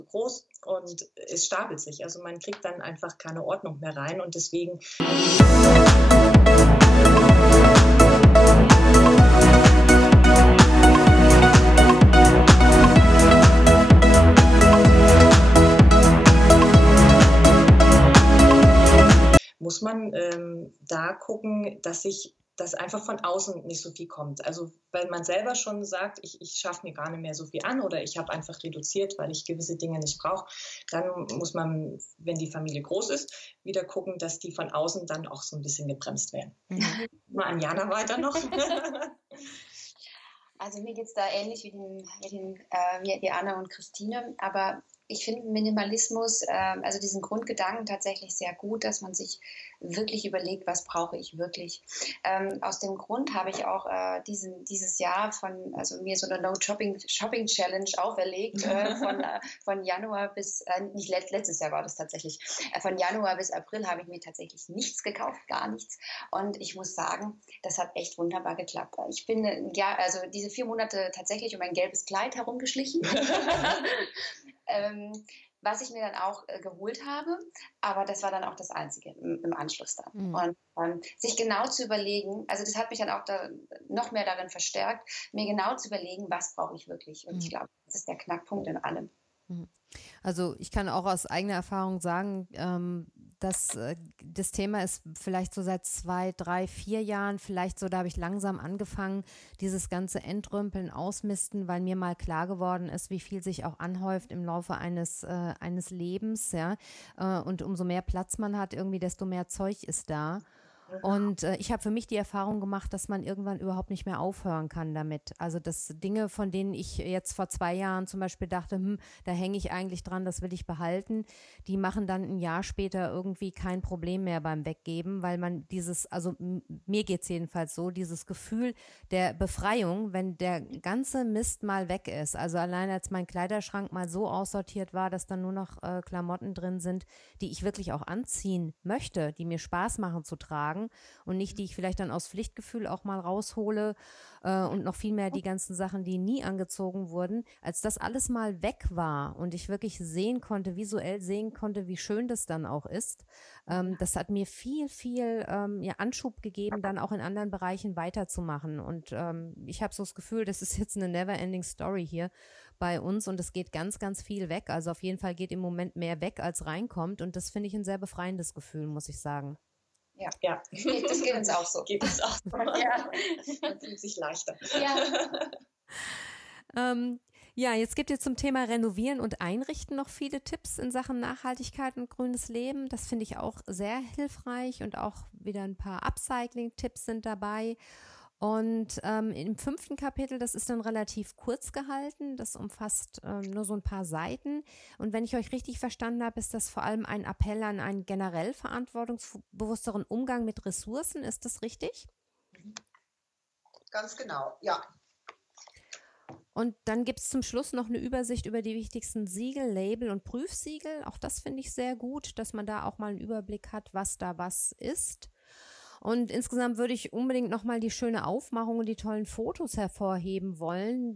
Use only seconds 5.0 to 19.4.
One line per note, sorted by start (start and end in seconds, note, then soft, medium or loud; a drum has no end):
5.00 5.36 E3 medium
5.00 5.38 F#3 medium
5.00 5.36 C#4 medium
5.00 reverse cymbal medium
5.40 5.55 A1 loud
5.40 9.14 C#3 medium
5.40 9.14 A3 medium
5.40 5.72 B3 loud
5.40 16.70 B3 medium
5.40 5.72 E4 medium
5.40 5.72 A4 medium
5.40 5.72 C#5 medium
5.40 5.72 E5 loud
5.40 kick loud
5.40 crash loud
5.40 impact medium
5.63 5.78 A1 medium
5.63 open hi-hat loud
5.75 6.01 B3 medium
5.75 6.01 E4 medium
5.75 6.01 A4 medium
5.75 6.01 C#5 medium
5.75 6.01 E5 medium
5.87 5.94 A1 medium
5.87 kick loud
5.87 clap loud
6.11 6.18 A1 medium
6.11 6.27 B3 medium
6.11 6.27 E4 medium
6.11 6.27 A4 medium
6.11 6.27 C#5 medium
6.11 6.27 E5 medium
6.11 open hi-hat medium
6.34 6.42 A1 medium
6.34 kick loud
6.46 6.62 B3 medium
6.46 6.62 E4 medium
6.46 6.62 A4 medium
6.46 6.62 C#5 medium
6.46 6.62 E5 loud
6.58 6.73 A1 medium
6.58 open hi-hat loud
6.82 6.89 A1 loud
6.82 7.02 B3 medium
6.82 7.02 E4 medium
6.82 7.02 A4 medium
6.82 7.02 C#5 medium
6.82 7.02 A5 medium
6.82 kick loud
6.82 clap loud
7.05 7.13 A1 medium
7.05 7.26 B3 medium
7.05 7.26 E4 medium
7.05 7.26 A4 medium
7.05 7.26 C#5 medium
7.05 7.26 E5 medium
7.05 open hi-hat loud
7.17 high woodblock medium
7.29 7.44 A1 loud
7.29 7.61 B3 loud
7.29 7.61 E4 medium
7.29 7.61 A4 medium
7.29 7.61 C#5 medium
7.29 7.61 E5 loud
7.29 kick loud
7.52 7.67 A1 medium
7.52 open hi-hat loud
7.64 7.90 B3 medium
7.64 7.90 E4 medium
7.64 7.90 A4 medium
7.64 7.90 C#5 medium
7.64 7.90 E5 medium
7.76 7.83 A1 medium
7.76 kick loud
7.76 clap loud
8.00 8.07 A1 medium
8.00 8.16 B3 medium
8.00 8.16 E4 medium
8.00 8.16 A4 medium
8.00 8.16 C#5 medium
8.00 8.16 E5 medium
8.00 open hi-hat loud
8.23 8.31 A1 medium
8.23 kick loud
8.35 8.51 B3 medium
8.35 8.51 E4 medium
8.35 8.51 A4 medium
8.35 8.51 C#5 medium
8.35 8.51 E5 loud
8.47 8.62 A1 medium
8.47 open hi-hat loud
8.71 8.78 A1 loud
8.71 8.91 B3 medium
8.71 8.91 E4 medium
8.71 8.91 A4 medium
8.71 8.91 C#5 medium
8.71 8.91 A5 medium
8.71 kick loud
8.71 clap loud
8.94 9.02 A1 loud
8.94 9.15 B3 medium
8.94 9.15 E4 medium
8.94 9.15 A4 medium
8.94 9.15 C#5 medium
8.94 9.15 E5 medium
8.94 open hi-hat loud
9.06 high woodblock medium
9.18 9.33 B1 loud
9.18 12.92 D#3 medium
9.18 12.92 F#3 medium
9.18 9.50 B3 loud
9.18 9.50 D#4 medium
9.18 9.50 F#4 medium
9.18 9.50 D#5 medium
9.18 9.50 F#5 loud
9.18 kick loud
9.41 9.56 B1 medium
9.41 open hi-hat loud
9.53 9.79 B3 medium
9.53 9.79 D#4 medium
9.53 9.79 F#4 medium
9.53 9.79 D#5 medium
9.53 9.79 F#5 medium
9.65 9.72 B1 medium
9.65 kick loud
9.65 clap loud
9.89 9.96 B1 medium
9.89 10.04 B3 medium
9.89 10.04 D#4 medium
9.89 10.04 F#4 medium
9.89 10.04 D#5 medium
9.89 10.04 F#5 medium
9.89 open hi-hat loud
10.12 10.20 B1 medium
10.12 kick loud
10.24 10.40 B3 medium
10.24 10.40 D#4 medium
10.24 10.40 F#4 medium
10.24 10.40 D#5 medium
10.24 10.40 F#5 loud
10.36 10.51 B1 medium
10.36 open hi-hat loud
10.59 10.67 B1 loud
10.59 10.80 B3 medium
10.59 10.80 D#4 medium
10.59 10.80 F#4 medium
10.59 10.80 D#5 medium
10.59 10.80 A5 medium
10.59 kick loud
10.59 clap loud
10.83 10.91 B1 loud
10.83 11.04 B3 medium
10.83 11.04 D#4 medium
10.83 11.04 F#4 medium
10.83 11.04 D#5 medium
10.83 11.04 F#5 medium
10.83 open hi-hat loud
10.95 high woodblock medium
11.07 11.21 B1 loud
11.07 11.39 B3 loud
11.07 11.39 D#4 medium
11.07 11.39 F#4 medium
11.07 11.39 D#5 medium
11.07 11.39 F#5 loud
11.07 kick loud
11.30 11.45 B1 medium
11.30 open hi-hat loud
11.42 11.68 B3 medium
11.42 11.68 D#4 medium
11.42 11.68 F#4 medium
11.42 11.68 D#5 medium
11.42 11.68 F#5 medium
11.54 11.61 B1 medium
11.54 kick loud
11.54 clap loud
11.78 11.85 B1 medium
11.78 11.93 B3 medium
11.78 11.93 D#4 medium
11.78 11.93 F#4 medium
11.78 11.93 D#5 medium
11.78 11.93 F#5 medium
11.78 open hi-hat loud
11.89 high woodblock medium
12.01 12.09 B1 medium
12.01 kick loud
12.13 12.29 B3 medium
12.13 12.29 D#4 medium
12.13 12.29 F#4 medium
12.13 12.29 D#5 medium
12.13 12.29 F#5 loud
12.25 12.40 B1 medium
12.25 open hi-hat loud
12.48 12.63 B1 loud
12.48 kick loud
12.48 clap loud
12.60 12.93 B3 medium
12.60 12.93 D#4 medium
12.60 12.93 F#4 medium
12.60 12.93 D#5 medium
12.60 12.93 F#5 medium
12.72 12.87 F#1 medium
12.72 open hi-hat medium
12.84 high woodblock medium
12.96 13.10 E2 loud
12.96 19.37 E3 medium
12.96 13.28 G#3 loud
12.96 16.70 G#3 medium
12.96 13.28 B3 medium
12.96 13.28 E4 medium
12.96 13.28 B4 medium
12.96 13.28 E5 loud
12.96 kick loud
13.19 13.34 E2 medium
13.19 open hi-hat loud
13.31 13.56 G#3 medium
13.31 13.56 B3 medium
13.31 13.56 E4 medium
13.31 13.56 B4 medium
13.31 13.56 E5 medium
13.31 13.57 E5 medium
13.43 13.50 E2 medium
13.43 kick loud
13.43 clap loud
13.67 13.74 E2 medium
13.67 13.82 G#3 medium
13.67 13.82 B3 medium
13.67 13.82 E4 medium
13.67 13.82 B4 medium
13.67 13.82 E5 medium
13.67 open hi-hat medium
13.90 13.98 E2 medium
13.90 kick loud
14.02 14.18 G#3 medium
14.02 14.18 B3 medium
14.02 14.18 E4 medium
14.02 14.18 B4 medium
14.02 14.18 E5 loud
14.14 14.29 E2 medium
14.14 open hi-hat loud
14.37 14.45 E2 loud
14.37 14.58 G#3 medium
14.37 14.58 B3 medium
14.37 14.58 E4 medium
14.37 14.58 B4 medium
14.37 14.58 G#5 medium
14.37 kick loud
14.37 clap loud
14.61 14.68 E2 medium
14.61 14.82 G#3 medium
14.61 14.82 B3 medium
14.61 14.82 E4 medium
14.61 14.82 B4 medium
14.61 14.82 E5 medium
14.61 open hi-hat medium
14.73 high woodblock medium
14.85 14.99 E2 loud
14.85 15.17 G#3 loud
14.85 15.17 B3 medium
14.85 15.17 E4 medium
14.85 15.17 B4 medium
14.85 15.17 E5 loud
14.85 kick loud
15.08 15.23 E2 medium
15.08 open hi-hat loud
15.20 15.45 G#3 medium
15.20 15.45 B3 medium
15.20 15.45 E4 medium
15.20 15.45 B4 medium
15.20 15.45 E5 medium
15.32 15.39 E2 medium
15.32 kick loud
15.32 clap loud
15.56 15.63 E2 medium
15.56 15.71 G#3 medium
15.56 15.71 B3 medium
15.56 15.71 E4 medium
15.56 15.71 B4 medium
15.56 15.71 E5 medium
15.56 open hi-hat medium
15.79 15.87 E2 medium
15.79 kick loud
15.91 16.07 G#3 medium
15.91 16.07 B3 medium
15.91 16.07 E4 medium
15.91 16.07 B4 medium
15.91 16.07 E5 loud
16.03 16.18 E2 medium
16.03 open hi-hat loud
16.26 16.34 E2 loud
16.26 16.47 G#3 medium
16.26 16.47 B3 medium
16.26 16.47 E4 medium
16.26 16.47 B4 medium
16.26 16.47 G#5 medium
16.26 kick loud
16.26 clap loud
16.50 16.57 E2 medium
16.50 16.71 G#3 medium
16.50 16.71 B3 medium
16.50 16.71 E4 medium
16.50 16.71 B4 medium
16.50 16.71 E5 medium
16.50 open hi-hat medium
16.62 high woodblock medium
16.74 16.88 C#2 loud
16.74 17.06 G#3 loud
16.74 18.61 G#3 medium
16.74 17.06 C#4 medium
16.74 19.37 C#4 medium
16.74 17.06 E4 medium
16.74 17.06 C#5 medium
16.74 17.06 E5 loud
16.74 kick loud
16.97 17.12 C#2 medium
16.97 open hi-hat loud
17.09 17.34 G#3 medium
17.09 17.34 C#4 medium
17.09 17.34 E4 medium
17.09 17.34 C#5 medium
17.09 17.34 E5 medium
17.21 17.28 C#2 medium
17.21 kick loud
17.21 clap loud
17.44 17.52 C#2 medium
17.44 17.60 G#3 medium
17.44 17.60 C#4 medium
17.44 17.60 E4 medium
17.44 17.60 C#5 medium
17.44 17.60 E5 medium
17.44 open hi-hat medium
17.68 17.76 C#2 medium
17.68 kick loud
17.80 17.96 G#3 loud
17.80 17.96 C#4 medium
17.80 17.96 E4 medium
17.80 17.96 C#5 medium
17.80 17.96 E5 loud
17.92 18.06 C#2 medium
17.92 open hi-hat loud
18.15 18.23 C#2 loud
18.15 18.36 G#3 medium
18.15 18.36 C#4 medium
18.15 18.36 E4 medium
18.15 18.36 C#5 medium
18.15 18.36 G#5 medium
18.15 kick loud
18.15 clap loud
18.39 18.46 C#2 loud
18.39 18.60 G#3 medium
18.39 18.60 C#4 medium
18.39 18.60 E4 medium
18.39 18.60 C#5 medium
18.39 18.60 E5 medium
18.39 open hi-hat medium
18.51 high woodblock medium
18.63 18.77 C#2 loud
18.63 19.37 F#3 medium
18.63 18.95 G#3 loud
18.63 18.95 C#4 medium
18.63 18.95 E4 medium
18.63 18.95 C#5 medium
18.63 18.95 E5 loud
18.63 kick loud
18.86 19.01 C#2 medium
18.86 open hi-hat loud
18.98 19.23 G#3 medium
18.98 19.23 C#4 medium
18.98 19.23 E4 medium
18.98 19.23 C#5 medium
18.98 19.23 E5 medium
19.10 19.17 C#2 medium
19.10 kick loud
19.10 clap loud
19.34 19.37 C#2 medium
19.34 19.37 G#3 medium
19.34 19.37 C#4 medium
19.34 19.37 E4 medium
19.34 19.37 C#5 medium
19.34 19.37 E5 medium
19.34 open hi-hat medium